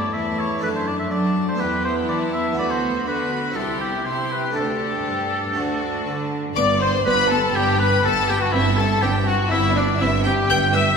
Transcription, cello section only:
0, 0, Header, 1, 2, 480
1, 0, Start_track
1, 0, Key_signature, 1, "major"
1, 0, Tempo, 487805
1, 616, Time_signature, 4, 2, 24, 8
1, 3017, Tempo, 500000
1, 6377, Tempo, 490998
1, 10676, End_track
2, 0, Start_track
2, 0, Title_t, "Cello section"
2, 0, Program_c, 0, 48
2, 0, Note_on_c, 0, 43, 59
2, 128, Note_off_c, 0, 43, 0
2, 137, Note_on_c, 0, 40, 63
2, 606, Note_off_c, 0, 40, 0
2, 612, Note_on_c, 0, 42, 56
2, 1093, Note_off_c, 0, 42, 0
2, 1094, Note_on_c, 0, 54, 61
2, 1561, Note_off_c, 0, 54, 0
2, 1575, Note_on_c, 0, 40, 58
2, 2044, Note_off_c, 0, 40, 0
2, 2054, Note_on_c, 0, 52, 64
2, 2524, Note_off_c, 0, 52, 0
2, 2528, Note_on_c, 0, 38, 54
2, 3003, Note_off_c, 0, 38, 0
2, 3017, Note_on_c, 0, 50, 55
2, 3482, Note_off_c, 0, 50, 0
2, 3487, Note_on_c, 0, 36, 60
2, 3964, Note_off_c, 0, 36, 0
2, 3967, Note_on_c, 0, 48, 60
2, 4437, Note_off_c, 0, 48, 0
2, 4449, Note_on_c, 0, 38, 54
2, 4928, Note_on_c, 0, 43, 47
2, 4931, Note_off_c, 0, 38, 0
2, 5404, Note_off_c, 0, 43, 0
2, 5414, Note_on_c, 0, 38, 54
2, 5887, Note_off_c, 0, 38, 0
2, 5896, Note_on_c, 0, 50, 59
2, 6366, Note_off_c, 0, 50, 0
2, 6378, Note_on_c, 0, 43, 81
2, 6802, Note_off_c, 0, 43, 0
2, 6857, Note_on_c, 0, 43, 77
2, 7281, Note_off_c, 0, 43, 0
2, 7339, Note_on_c, 0, 43, 82
2, 7762, Note_off_c, 0, 43, 0
2, 7818, Note_on_c, 0, 43, 77
2, 8243, Note_off_c, 0, 43, 0
2, 8302, Note_on_c, 0, 43, 75
2, 8722, Note_off_c, 0, 43, 0
2, 8778, Note_on_c, 0, 43, 76
2, 9200, Note_off_c, 0, 43, 0
2, 9260, Note_on_c, 0, 43, 82
2, 9683, Note_off_c, 0, 43, 0
2, 9741, Note_on_c, 0, 43, 89
2, 10163, Note_off_c, 0, 43, 0
2, 10216, Note_on_c, 0, 43, 85
2, 10639, Note_off_c, 0, 43, 0
2, 10676, End_track
0, 0, End_of_file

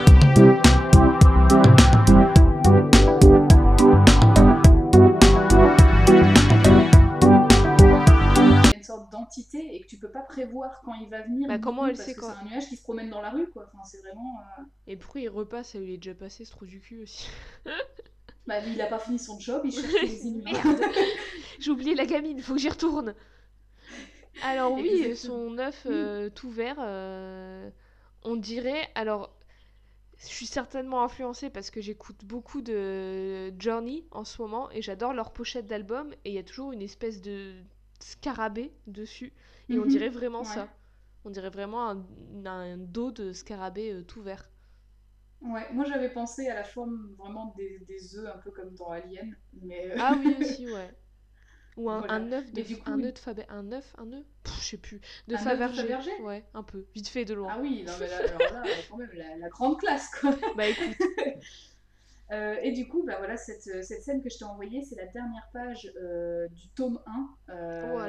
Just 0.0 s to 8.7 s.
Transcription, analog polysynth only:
0, 0, Header, 1, 2, 480
1, 0, Start_track
1, 0, Tempo, 571429
1, 61, Time_signature, 4, 2, 24, 8
1, 7322, End_track
2, 0, Start_track
2, 0, Title_t, "Analog polysynth"
2, 0, Program_c, 0, 90
2, 301, Note_on_c, 0, 55, 91
2, 301, Note_on_c, 0, 60, 81
2, 301, Note_on_c, 0, 64, 84
2, 301, Note_on_c, 0, 67, 102
2, 419, Note_off_c, 0, 55, 0
2, 419, Note_off_c, 0, 60, 0
2, 419, Note_off_c, 0, 64, 0
2, 419, Note_off_c, 0, 67, 0
2, 782, Note_on_c, 0, 55, 83
2, 782, Note_on_c, 0, 64, 79
2, 782, Note_on_c, 0, 67, 94
2, 783, Note_on_c, 0, 60, 77
2, 899, Note_off_c, 0, 64, 0
2, 900, Note_off_c, 0, 55, 0
2, 900, Note_off_c, 0, 60, 0
2, 900, Note_off_c, 0, 67, 0
2, 1261, Note_on_c, 0, 55, 91
2, 1261, Note_on_c, 0, 60, 85
2, 1261, Note_on_c, 0, 64, 81
2, 1261, Note_on_c, 0, 67, 99
2, 1378, Note_off_c, 0, 60, 0
2, 1379, Note_off_c, 0, 55, 0
2, 1379, Note_off_c, 0, 64, 0
2, 1379, Note_off_c, 0, 67, 0
2, 1742, Note_on_c, 0, 55, 91
2, 1742, Note_on_c, 0, 60, 85
2, 1742, Note_on_c, 0, 64, 83
2, 1742, Note_on_c, 0, 67, 98
2, 1859, Note_off_c, 0, 55, 0
2, 1859, Note_off_c, 0, 60, 0
2, 1859, Note_off_c, 0, 64, 0
2, 1860, Note_off_c, 0, 67, 0
2, 2221, Note_on_c, 0, 55, 93
2, 2221, Note_on_c, 0, 59, 85
2, 2221, Note_on_c, 0, 62, 83
2, 2221, Note_on_c, 0, 67, 98
2, 2339, Note_off_c, 0, 55, 0
2, 2339, Note_off_c, 0, 59, 0
2, 2339, Note_off_c, 0, 62, 0
2, 2339, Note_off_c, 0, 67, 0
2, 2703, Note_on_c, 0, 55, 84
2, 2703, Note_on_c, 0, 59, 78
2, 2703, Note_on_c, 0, 62, 79
2, 2703, Note_on_c, 0, 67, 92
2, 2820, Note_off_c, 0, 55, 0
2, 2820, Note_off_c, 0, 59, 0
2, 2820, Note_off_c, 0, 67, 0
2, 2821, Note_off_c, 0, 62, 0
2, 3182, Note_on_c, 0, 67, 99
2, 3183, Note_on_c, 0, 55, 89
2, 3183, Note_on_c, 0, 59, 85
2, 3183, Note_on_c, 0, 62, 83
2, 3300, Note_off_c, 0, 59, 0
2, 3300, Note_off_c, 0, 67, 0
2, 3301, Note_off_c, 0, 55, 0
2, 3301, Note_off_c, 0, 62, 0
2, 3662, Note_on_c, 0, 55, 89
2, 3662, Note_on_c, 0, 59, 82
2, 3662, Note_on_c, 0, 62, 81
2, 3662, Note_on_c, 0, 67, 98
2, 3779, Note_off_c, 0, 55, 0
2, 3780, Note_off_c, 0, 59, 0
2, 3780, Note_off_c, 0, 62, 0
2, 3780, Note_off_c, 0, 67, 0
2, 4142, Note_on_c, 0, 55, 89
2, 4142, Note_on_c, 0, 59, 84
2, 4142, Note_on_c, 0, 66, 102
2, 4143, Note_on_c, 0, 64, 83
2, 4260, Note_off_c, 0, 55, 0
2, 4260, Note_off_c, 0, 59, 0
2, 4260, Note_off_c, 0, 64, 0
2, 4260, Note_off_c, 0, 66, 0
2, 4623, Note_on_c, 0, 55, 87
2, 4623, Note_on_c, 0, 66, 95
2, 4624, Note_on_c, 0, 59, 80
2, 4624, Note_on_c, 0, 64, 78
2, 4741, Note_off_c, 0, 55, 0
2, 4741, Note_off_c, 0, 59, 0
2, 4741, Note_off_c, 0, 64, 0
2, 4741, Note_off_c, 0, 66, 0
2, 5103, Note_on_c, 0, 55, 88
2, 5103, Note_on_c, 0, 59, 83
2, 5103, Note_on_c, 0, 66, 99
2, 5104, Note_on_c, 0, 64, 79
2, 5220, Note_off_c, 0, 55, 0
2, 5221, Note_off_c, 0, 59, 0
2, 5221, Note_off_c, 0, 64, 0
2, 5221, Note_off_c, 0, 66, 0
2, 5582, Note_on_c, 0, 55, 92
2, 5582, Note_on_c, 0, 59, 80
2, 5582, Note_on_c, 0, 66, 99
2, 5583, Note_on_c, 0, 64, 84
2, 5699, Note_off_c, 0, 59, 0
2, 5700, Note_off_c, 0, 55, 0
2, 5700, Note_off_c, 0, 64, 0
2, 5700, Note_off_c, 0, 66, 0
2, 6062, Note_on_c, 0, 55, 90
2, 6062, Note_on_c, 0, 59, 84
2, 6062, Note_on_c, 0, 62, 83
2, 6062, Note_on_c, 0, 67, 103
2, 6179, Note_off_c, 0, 59, 0
2, 6179, Note_off_c, 0, 62, 0
2, 6179, Note_off_c, 0, 67, 0
2, 6180, Note_off_c, 0, 55, 0
2, 6542, Note_on_c, 0, 55, 86
2, 6542, Note_on_c, 0, 67, 95
2, 6543, Note_on_c, 0, 59, 77
2, 6543, Note_on_c, 0, 62, 77
2, 6660, Note_off_c, 0, 55, 0
2, 6660, Note_off_c, 0, 59, 0
2, 6660, Note_off_c, 0, 62, 0
2, 6660, Note_off_c, 0, 67, 0
2, 7021, Note_on_c, 0, 55, 91
2, 7021, Note_on_c, 0, 59, 84
2, 7021, Note_on_c, 0, 62, 83
2, 7021, Note_on_c, 0, 67, 96
2, 7138, Note_off_c, 0, 67, 0
2, 7139, Note_off_c, 0, 55, 0
2, 7139, Note_off_c, 0, 59, 0
2, 7139, Note_off_c, 0, 62, 0
2, 7322, End_track
0, 0, End_of_file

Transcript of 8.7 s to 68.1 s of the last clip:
une sorte d'entité et que tu peux pas prévoir quand il va venir. Bah, comment elle sait quoi C'est un nuage qui se promène dans la rue, quoi. Enfin, c'est vraiment. Euh, et pourquoi il repasse? Elle lui est déjà passé, ce trou du cul aussi. bah, il a pas fini son job, il cherche les Merde J'ai oublié la gamine, faut que j'y retourne. Alors oui, son œuf euh, tout vert, euh, on dirait. Alors je suis certainement influencée parce que j'écoute beaucoup de Journey en ce moment et j'adore leur pochette d'album et il y a toujours une espèce de scarabée dessus et on mhm. dirait vraiment ça. On dirait vraiment un, dos de scarabée euh, tout vert. Ouais, moi j'avais pensé à la forme vraiment des, des œufs un peu comme dans Alien, mais... Euh, ah oui aussi, ouais. Ou un, un œuf de, un œuf de Fabergé. Un œuf, un œuf Je sais plus. De un Fabergé. de Ouais, un peu. Vite fait de loin. Ah oui, non, mais là, alors là, quand même, la, grande classe, quoi. Bah écoute. et du coup, bah voilà, cette, cette scène que je t'ai envoyée, c'est la dernière page du tome 1.